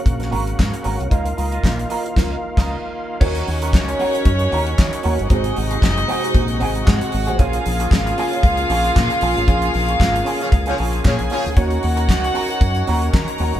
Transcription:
Already playing: C#3 A#3 F#4
0.06 A#1, kick, closed hi-hat
0.20 muted clean electric guitar stroke, snare, closed hi-hat
0.31 G#1 C#4 F#4 A#4, open hi-hat
0.45 muted clean electric guitar stroke, closed hi-hat
0.58 G#2, muted clean electric guitar stroke, kick, snare, clap
0.72 muted clean electric guitar stroke, closed hi-hat
0.83 G#1 C#4 F#4 A#4, open hi-hat
0.99 C2, muted clean electric guitar stroke, closed hi-hat
1.10 C#2 D#3 D#4 F4 A#4, kick, closed hi-hat
1.26 muted clean electric guitar stroke, closed hi-hat
1.37 C#2 D#4 F4 A#4, open hi-hat
1.51 D#4 F4 A#4, closed hi-hat
1.64 A#1, kick, snare, clap
1.78 muted clean electric guitar stroke, closed hi-hat
1.90 D#4 F4 A#4, open hi-hat
2.04 muted clean electric guitar stroke, closed hi-hat
2.16 C#2 D#4 F4 A#4, kick, snare, crash
2.57 C#2 D#4 F4 A#4, kick, snare, crash
3.21 D#2 D#3 C#4 F#4 A#4 C#5, kick, crash
3.35 closed hi-hat
3.47 D#2, muted clean electric guitar stroke, open hi-hat
3.62 C#4 F#4 A#4, closed hi-hat
3.73 C#2, muted clean electric guitar stroke, kick, snare, clap
3.88 muted clean electric guitar stroke, closed hi-hat
3.99 C#4 F#4 A#4, open hi-hat
4.14 C#4 F#4 A#4, closed hi-hat
4.25 F#2, kick, closed hi-hat
4.39 muted clean electric guitar stroke, closed hi-hat
4.52 D#2 C#4 F#4 A#4, open hi-hat
4.67 muted clean electric guitar stroke, closed hi-hat
4.78 D#3, muted clean electric guitar stroke, kick, snare, clap
4.93 muted clean electric guitar stroke, closed hi-hat
5.03 D#2 C#4 F#4 A#4, open hi-hat
5.19 G1, muted clean electric guitar stroke, closed hi-hat
5.30 G#1 C3 G#3 C4 D#4 F#4 G#4 D#5, kick, closed hi-hat
5.44 closed hi-hat
5.56 G#1, muted clean electric guitar stroke, open hi-hat
5.71 C4 F#4 G#4, closed hi-hat
5.82 F#1, muted clean electric guitar stroke, kick, snare, clap
5.97 muted clean electric guitar stroke, closed hi-hat
6.08 C4 F#4 G#4, open hi-hat
6.22 C4 F#4 G#4, closed hi-hat
6.35 A#1, kick, closed hi-hat
6.48 muted clean electric guitar stroke, closed hi-hat
6.60 G#1 C4 F#4 G#4, open hi-hat
6.75 muted clean electric guitar stroke, closed hi-hat
6.86 G#2 C4 F#4 G#4 F#5, kick, snare, clap
7.01 muted clean electric guitar stroke, closed hi-hat
7.12 G#1, muted clean electric guitar stroke, open hi-hat
7.27 A1 C4 F#4 G#4, closed hi-hat
7.38 A#1 C#3 A#3 C#4 F4 G#4 F5, kick, closed hi-hat
7.53 closed hi-hat
7.65 A#1, muted clean electric guitar stroke, open hi-hat
7.80 C#4 F4 G#4, closed hi-hat
7.91 G#1, muted clean electric guitar stroke, kick, snare, clap
8.06 muted clean electric guitar stroke, closed hi-hat
8.18 C#4 F4 G#4, open hi-hat
8.32 C#4 F4 G#4, closed hi-hat
8.43 C#2, muted clean electric guitar stroke, kick, closed hi-hat
8.57 muted clean electric guitar stroke, closed hi-hat
8.70 A#1 C#4 F4 G#4, open hi-hat
8.84 C#4 F4 G#4, closed hi-hat
8.95 A#2, muted clean electric guitar stroke, kick, snare, clap
9.10 muted clean electric guitar stroke, closed hi-hat
9.21 A#1 C#4 F4 G#4, open hi-hat
9.37 A1, muted clean electric guitar stroke, closed hi-hat
9.47 A#1 C#4 F4 G#4, kick, closed hi-hat
9.62 closed hi-hat
9.73 A#1, muted clean electric guitar stroke, open hi-hat
9.88 C#4 F4 G#4, closed hi-hat
9.99 G#1, muted clean electric guitar stroke, kick, snare, clap
10.14 muted clean electric guitar stroke, closed hi-hat
10.25 C#4 F4 G#4, open hi-hat
10.40 F3 C#4 F4 G#4, closed hi-hat
10.52 C#2, muted clean electric guitar stroke, kick, closed hi-hat
10.66 F3 C#4 F4 G#4, closed hi-hat
10.78 A#1 C#4 F4 G#4, open hi-hat
10.93 muted clean electric guitar stroke, closed hi-hat
11.04 A#2 F3 C#4 G#4 G#5, muted clean electric guitar stroke, kick, snare, clap
11.19 A#1, muted clean electric guitar stroke, closed hi-hat
11.30 F3 C#4 F4 G#4, open hi-hat
11.46 D2, muted clean electric guitar stroke, closed hi-hat
11.57 D#2 D#3 C#4 F#4 A#4 F#5, kick, closed hi-hat
11.71 closed hi-hat
11.83 D#2, muted clean electric guitar stroke, open hi-hat
11.97 C#4 F#4 A#4, closed hi-hat
12.09 C#2, muted clean electric guitar stroke, kick, snare, clap
12.23 muted clean electric guitar stroke, closed hi-hat
12.34 C#4 F#4 A#4, open hi-hat
12.49 C#4 F#4 A#4, closed hi-hat
12.61 F#2, kick, closed hi-hat
12.75 muted clean electric guitar stroke, closed hi-hat
12.87 D#2 C#4 F#4 A#4, open hi-hat
13.02 muted clean electric guitar stroke, closed hi-hat
13.13 D#3 A#4 A#5, muted clean electric guitar stroke, kick, snare, clap
13.28 muted clean electric guitar stroke, closed hi-hat
13.38 D#2 C#4 F#4 A#4, open hi-hat
13.54 G1, muted clean electric guitar stroke, closed hi-hat

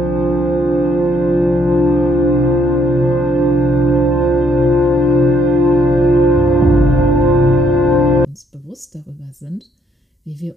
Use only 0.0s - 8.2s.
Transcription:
Already playing: C2 C3 F3 D4 F4 C5
6.36 G2
6.62 impact

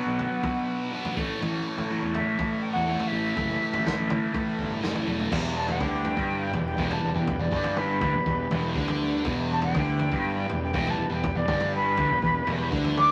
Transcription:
Already playing: B2 F#3 B3 D4 F#4 B4 E5 F#5
0.06 B1
0.18 F#3 B3, floor tom
0.42 B2 F#3 B3, kick, floor tom
0.92 B2 F#3 B3
1.05 floor tom
1.16 A1 A2 E3 A3 C#4 E4 A4 C#5, kick
1.40 A1 A2 E3 A3, floor tom
1.65 E3 A3
1.78 A2, floor tom
1.90 A2 E3 A3
2.03 E2
2.13 E3 A3 E5, floor tom
2.39 A2 E3 A3, kick, floor tom
2.62 G5
2.73 E2 F#5
2.86 A2 E3 A3
3.00 floor tom
3.08 E5
3.12 A1 E3 A3 B4
3.36 F#1 A2 E3 A3, kick, floor tom
3.61 E3 A3
3.73 A1, floor tom
3.84 A2 E3 A3, kick, snare, mid tom
3.98 A1
4.08 E3 A3, floor tom, mid tom
4.33 A2 E3 A3, kick, floor tom
4.59 G1, kick
4.81 F#1 A2 E3 A3, snare
4.95 floor tom
5.06 E1 E3 A3, high tom
5.20 floor tom
5.30 E1 E2 G3 B3 E4 G4 B4, kick, floor tom, crash
5.56 A5
5.68 G5, floor tom
5.80 D2 D3, kick, mid tom
6.05 floor tom
6.17 G1 G2, kick
6.53 E1 E2, floor tom
6.67 G5
6.77 E1 E2, kick
6.91 A5, floor tom
7.02 E1 E2
7.14 E1 E2 G5
7.27 kick, floor tom
7.39 E1 E2 D5
7.51 G1 G2, kick
7.64 floor tom
7.77 B4, mid tom
8.01 D2 D3, kick, floor tom
8.13 E1 E2
8.26 E1 E2, kick
8.51 E1 E2, floor tom
8.75 D2 D3, kick
8.88 floor tom
9.25 E1 E2, kick, floor tom
9.52 A5
9.62 G5, floor tom
9.74 D2 D3, kick, mid tom
9.99 floor tom
10.12 G1 G2, kick
10.48 E1 E2, floor tom
10.64 G5
10.73 E1 E2, kick
10.87 A5, floor tom
10.97 E1 E2
11.09 E1 E2
11.14 G5
11.24 kick, floor tom
11.35 E1 E2 D5
11.48 G1 G2, kick, mid tom
11.61 floor tom
11.75 B4
11.97 D2 D3, kick, floor tom
12.09 E1 E2
12.22 E1 E2, kick
12.46 E1 E2, floor tom
12.70 D2 D3, kick
12.84 floor tom
12.97 D6, mid tom

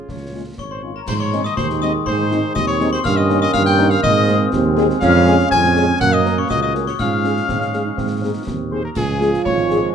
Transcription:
Already playing: C#4 F4
0.09 C#2 C#5, concert bass drum, snare
0.34 G#3 C#4 F4
0.58 G#1 C#5 C#6, concert bass drum, snare
0.71 C5 C6
0.83 G#3 C#4 F4
0.94 A#4 A#5
1.08 G#2 C5 C6, concert bass drum, snare, crash
1.20 C#5 C#6
1.32 G#3 C4 D#4, snare
1.44 D#5 D#6, snare
1.57 D#2 D#4 C5 C6, concert bass drum, snare
1.70 snare
1.82 G#3 C4 D#4 D#5 D#6, snare
2.06 G#2 C5 C6, concert bass drum
2.31 G#3 C4 D#4, snare
2.55 D#2 C4 D#5 D#6, concert bass drum, snare
2.67 C#5 C#6
2.80 G#3 C4 D#4, snare
2.92 C5 C6, snare
3.04 G2 D#3 A#3 C#4 F5 F6, concert bass drum, snare, crash
3.17 D#5 D#6
3.30 A#3 C#4 D#4, snare
3.41 D#5 D#6, snare
3.53 G2 F5 F6, concert bass drum, snare
3.66 G5 G6, snare
3.79 A#3 C#4 D#4, snare
3.90 F5 F6
4.02 G#2 G#3 C4 D#5 D#6, concert bass drum
4.28 G#3 C4 G#4, snare
4.52 D#2 C4, concert bass drum, snare
4.77 G#3 C4 G#4, snare
4.90 snare
5.01 F2 C#4 F5 F6, concert bass drum, snare, crash
5.27 G#3 C#4 G#4, snare
5.39 snare
5.50 F2 C4 G#5 G#6, concert bass drum, snare
5.64 snare
5.76 G#3 C#4 G#4, snare
6.00 F#2 A#3 F#5 F#6, concert bass drum
6.12 D#5 D#6
6.25 C#4 A#4, snare
6.37 C#5 C#6
6.49 C#2 F#4 D#5 D#6, concert bass drum, snare
6.62 D#5 D#6
6.74 C#4 A#4, snare
6.87 C#5 C#6, snare
6.99 G#2 G#3 C#4 F4 F5 F6, concert bass drum, snare, crash
7.24 C#4 G#4, snare
7.36 snare
7.48 G#2 C4, concert bass drum, snare
7.60 C#4, snare
7.73 C#4 G#4, snare
7.85 D#4
7.97 G#2 C4, concert bass drum, snare
8.22 C4 D#4 G#4
8.46 D#2 C4, concert bass drum, snare
8.71 C4 D#4 G#4 C5 C6
8.84 A#4 A#5
8.95 C#2 F3 G#3 F4 G#4 G#5, concert bass drum, snare, crash
9.21 G#3 F4 G#4, snare
9.34 snare
9.45 G#1 C#5 C#6, concert bass drum
9.70 G#3 F4 G#4, snare

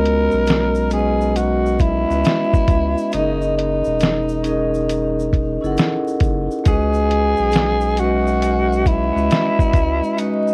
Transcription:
Already playing: C#2 G#3 B3 C#4 F#4 A#4 D#5 B5
0.06 closed hi-hat
0.31 B1, shaker
0.47 snare, closed hi-hat, shaker
0.75 shaker
0.90 G#3 C#4 F#4 G#4, closed hi-hat, shaker
0.95 B4 D#5
1.21 shaker
1.36 F#4, closed hi-hat, shaker
1.66 shaker
1.79 E4, kick, closed hi-hat, shaker
2.09 C#2 G#3 C#4 F#4 B4, shaker
2.14 D#5
2.21 E5, shaker
2.25 snare, closed hi-hat
2.54 kick, shaker
2.68 C#2, kick, closed hi-hat, shaker
2.98 shaker
3.12 F#1 C#4 D#4 G#4, closed hi-hat, shaker
3.17 A#4 D#5
3.42 shaker
3.58 D#4, closed hi-hat
3.84 E1, shaker
4.00 snare, closed hi-hat, shaker
4.29 shaker
4.43 C#4 D#4 G#4, closed hi-hat, shaker
4.47 A#4 D#5
4.74 shaker
4.89 closed hi-hat, shaker
5.19 shaker
5.33 kick, closed hi-hat, shaker
5.61 F#1 C#4 E4 G#4 A4, shaker
5.66 F#5
5.72 A#4
5.77 snare, closed hi-hat, shaker
6.08 shaker
6.20 F#1, kick, closed hi-hat, shaker
6.51 shaker
6.64 C#2 G#3 C#4 F#4 G#4, kick, closed hi-hat, shaker
6.68 B4 D#5
6.94 shaker
7.11 closed hi-hat
7.37 B1, shaker
7.52 closed hi-hat, shaker
7.56 snare
7.81 shaker
7.97 G#3 C#4 F#4, closed hi-hat, shaker
8.01 F#4 B4 D#5
8.27 shaker
8.42 closed hi-hat, shaker
8.72 shaker
8.86 E4, kick, closed hi-hat, shaker
9.13 C#2 G#3 C#4 F#4 B4
9.17 D#5, shaker
9.31 snare, closed hi-hat, shaker
9.59 kick, shaker
9.73 C#2, kick, closed hi-hat, shaker
10.04 shaker
10.17 G#3 C#4 D#4 F#4 B4, closed hi-hat, shaker
10.23 D#5
10.48 shaker

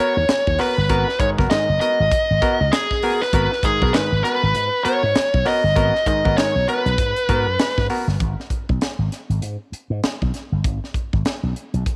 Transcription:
Already playing: B3
0.00 F#4 A#4 C#5
0.17 D#2
0.29 muted slap bass stroke, snare, closed hi-hat
0.47 D#2, kick
0.59 B3 F#4 A#4 B4, snare, open hi-hat
0.78 G1
0.89 G#1 B3 F#4 A#4, kick, closed hi-hat
1.09 snare
1.20 G#2 D#3 C#5, kick, closed hi-hat
1.38 F#1 B3 F#4 A#4, kick, snare
1.50 G#2 D#3 D#5, muted slap bass stroke, snare, closed hi-hat
1.69 F#1
1.80 B3 F#4 A#4 D#5, closed hi-hat
2.00 G#1 F#4 A#4
2.11 kick, closed hi-hat
2.30 G#1
2.42 B3 F#4 A#4, kick, closed hi-hat
2.61 C#2
2.72 G#4, snare, closed hi-hat
2.91 kick, snare
3.02 B3 F#4 A#4, open hi-hat
3.21 B4, snare
3.33 G#1 B3 F#4 A#4, kick, closed hi-hat
3.52 snare
3.63 G#2 D#3 G#4, kick, closed hi-hat
3.82 B1 B3 F#4 A#4, kick
3.93 G#2 D#3 B4, snare, closed hi-hat
4.12 G#1
4.24 B3 F#4 A#4 B4, snare, closed hi-hat
4.43 G#1 F#4 A#4
4.54 G#2, closed hi-hat
4.84 B3 F#4 A#4 C#5, muted slap bass stroke, closed hi-hat
5.03 G#2
5.15 muted slap bass stroke, snare, closed hi-hat
5.34 B1, kick
5.45 B3 F#4 A#4 D#5, snare, open hi-hat
5.64 G1
5.76 G#1 B3 F#4 A#4, kick, closed hi-hat
5.95 snare
6.06 G#2 D#3 D#5, kick, closed hi-hat
6.25 G#1 B3 F#4 A#4, kick
6.37 G#2 D#3 C#5, snare, closed hi-hat
6.56 B1
6.68 B3 F#4 A#4 B4, closed hi-hat
6.86 B1 F#4 A#4, closed hi-hat
6.98 G#2, kick, closed hi-hat
7.16 closed hi-hat
7.29 G#2 B3 F#4 A#4, kick, closed hi-hat
7.47 F#2
7.59 snare, closed hi-hat
7.78 G#2, kick, snare
7.90 B3 F#4 A#4, open hi-hat
8.08 G1, snare
8.20 G#1, kick, closed hi-hat
8.40 snare
8.50 kick, closed hi-hat
8.69 B1, kick
8.81 snare, closed hi-hat
8.99 G#1
9.12 snare, closed hi-hat
9.30 G#1, closed hi-hat
9.42 G#2, closed hi-hat
9.72 muted slap bass stroke, closed hi-hat
9.90 G#2
10.03 muted slap bass stroke, snare, closed hi-hat
10.22 B1, kick
10.34 snare, closed hi-hat
10.52 G1
10.64 G#1, kick, closed hi-hat
10.84 snare
10.94 kick, closed hi-hat
11.13 G#1, kick
11.25 snare, closed hi-hat
11.43 B1
11.56 closed hi-hat
11.74 B1, closed hi-hat
11.86 kick, closed hi-hat

